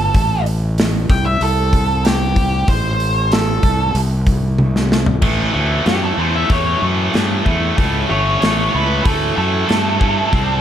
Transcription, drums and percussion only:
0.14 kick, open hi-hat
0.46 open hi-hat
0.78 snare, open hi-hat
1.10 kick, open hi-hat
1.41 open hi-hat
1.73 kick, open hi-hat
2.05 snare, open hi-hat
2.36 kick, open hi-hat
2.68 kick, open hi-hat
3.00 open hi-hat
3.32 snare, open hi-hat
3.63 kick, open hi-hat
3.95 open hi-hat
4.27 kick, open hi-hat
4.58 high tom
4.76 snare
4.92 snare
5.06 floor tom
5.22 kick, crash
5.86 snare, open hi-hat
6.50 kick, open hi-hat
7.14 snare, open hi-hat
7.46 kick
7.78 kick, open hi-hat
8.42 snare, open hi-hat
9.05 kick, open hi-hat
9.69 snare, open hi-hat
10.01 kick
10.33 kick, open hi-hat

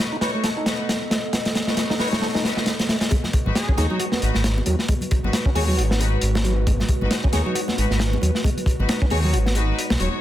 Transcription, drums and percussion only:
0.00 snare
0.21 snare, closed hi-hat
0.44 snare, closed hi-hat
0.66 snare, closed hi-hat
0.89 snare, closed hi-hat
1.11 snare, closed hi-hat
1.33 snare, closed hi-hat
1.45 snare, closed hi-hat
1.55 snare, closed hi-hat
1.67 snare
1.77 snare, closed hi-hat
1.90 snare
1.99 snare, open hi-hat
2.13 snare
2.22 snare
2.35 snare
2.45 snare, closed hi-hat
2.57 snare
2.66 snare, closed hi-hat
2.79 snare, closed hi-hat
2.89 snare, closed hi-hat
3.01 snare, closed hi-hat
3.11 kick, closed hi-hat, high bongo, high conga
3.24 snare, low conga
3.33 kick, closed hi-hat, high bongo
3.46 high conga, low conga
3.55 snare, closed hi-hat
3.69 kick
3.78 snare, closed hi-hat, high conga
3.90 low conga
4.00 closed hi-hat
4.12 snare, high conga
4.22 closed hi-hat
4.35 snare
4.44 snare, closed hi-hat
4.58 high conga
4.66 closed hi-hat, high bongo
4.79 snare
4.88 kick, closed hi-hat, high bongo, high conga
5.01 closed hi-hat, low conga
5.11 kick, closed hi-hat, high bongo
5.24 high conga, low conga
5.33 snare, closed hi-hat
5.45 kick
5.56 open hi-hat, high conga
5.69 low conga
5.79 closed hi-hat
5.91 snare, high conga
6.01 closed hi-hat, high bongo
6.21 closed hi-hat
6.35 snare, high conga
6.45 closed hi-hat
6.67 kick, closed hi-hat, high bongo, high conga
6.80 snare, low conga
6.88 kick, closed hi-hat, high bongo
7.01 high conga, low conga
7.11 snare, closed hi-hat
7.24 kick
7.33 snare, closed hi-hat, high conga
7.46 low conga
7.55 closed hi-hat
7.68 snare, high conga
7.78 closed hi-hat
7.91 snare
8.00 snare, closed hi-hat
8.13 high conga
8.22 closed hi-hat, high bongo
8.35 snare
8.44 kick, closed hi-hat, high bongo, high conga
8.58 closed hi-hat, low conga
8.66 kick, closed hi-hat, high bongo
8.79 high conga, low conga
8.89 snare, closed hi-hat
9.02 kick
9.10 open hi-hat, high conga
9.24 low conga
9.34 closed hi-hat
9.46 snare, high conga
9.55 closed hi-hat, high bongo
9.79 closed hi-hat
9.90 snare, high conga
10.00 closed hi-hat

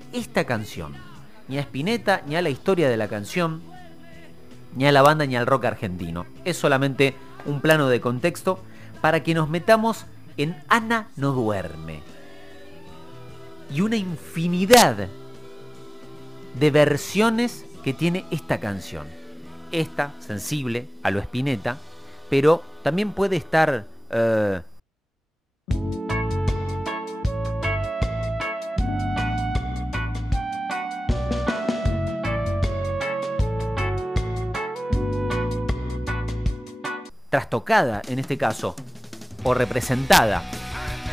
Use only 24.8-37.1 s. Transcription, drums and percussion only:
25.71 kick, closed hi-hat
25.92 closed hi-hat
26.10 closed hi-hat
26.31 closed hi-hat
26.48 kick, cross-stick, closed hi-hat
26.69 closed hi-hat
26.86 closed hi-hat
27.07 closed hi-hat
27.25 kick, closed hi-hat
27.45 closed hi-hat
27.63 closed hi-hat
27.84 closed hi-hat
28.02 kick, cross-stick, closed hi-hat
28.23 closed hi-hat
28.41 closed hi-hat
28.62 closed hi-hat
28.78 kick, closed hi-hat
28.99 closed hi-hat
29.17 cross-stick, closed hi-hat
29.38 closed hi-hat
29.55 kick, cross-stick, closed hi-hat
29.76 closed hi-hat
29.93 closed hi-hat
30.15 cross-stick, closed hi-hat
30.32 kick, closed hi-hat
30.52 closed hi-hat
30.71 closed hi-hat
30.91 closed hi-hat
31.09 kick, snare
31.31 snare
31.48 snare
31.69 snare
31.85 kick, closed hi-hat
32.07 closed hi-hat
32.25 closed hi-hat
32.46 closed hi-hat
32.63 kick, cross-stick, closed hi-hat
32.85 closed hi-hat
33.01 closed hi-hat
33.22 cross-stick, closed hi-hat
33.39 kick, closed hi-hat
33.60 closed hi-hat
33.78 closed hi-hat
33.98 closed hi-hat
34.16 kick, cross-stick, closed hi-hat
34.36 closed hi-hat
34.55 closed hi-hat
34.76 closed hi-hat
34.93 kick, closed hi-hat
35.13 closed hi-hat
35.31 cross-stick, closed hi-hat
35.51 closed hi-hat
35.69 kick, cross-stick, closed hi-hat
35.90 closed hi-hat
36.07 closed hi-hat
36.28 cross-stick, closed hi-hat
36.46 kick, closed hi-hat
36.67 closed hi-hat
36.85 closed hi-hat
37.05 closed hi-hat

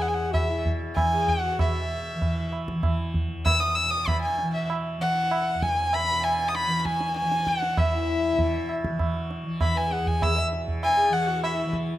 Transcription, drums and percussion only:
0.34 tabla na, tabla ge
0.66 tabla ge
0.97 tabla na, tabla ge
1.28 tabla ge
1.59 tabla na, tabla ge
2.22 tabla tin, tabla ge
2.52 tabla na
2.68 tabla ke
2.83 tabla na, tabla ge
3.14 tabla ge
3.46 tabla na, tabla ge
4.08 tabla na, tabla ge
4.39 tabla te
4.70 tabla na
5.31 tabla na
5.63 tabla ke
5.93 tabla na
6.24 tabla na
6.55 tabla te
6.70 tabla te
6.85 tabla ke
7.01 tabla te
7.16 tabla te
7.32 tabla te
7.47 tabla ke
7.63 tabla te
7.77 tabla na, tabla ge
8.39 tabla tin, tabla ge
8.69 tabla na
8.84 tabla ke
8.99 tabla na, tabla ge
9.30 tabla te
9.61 tabla na, tabla ge
9.91 tabla te
10.07 tabla ge
10.22 tabla na, tabla ge
10.53 tabla te
10.68 tabla ge
10.83 tabla na
11.44 tabla na
11.73 tabla ke

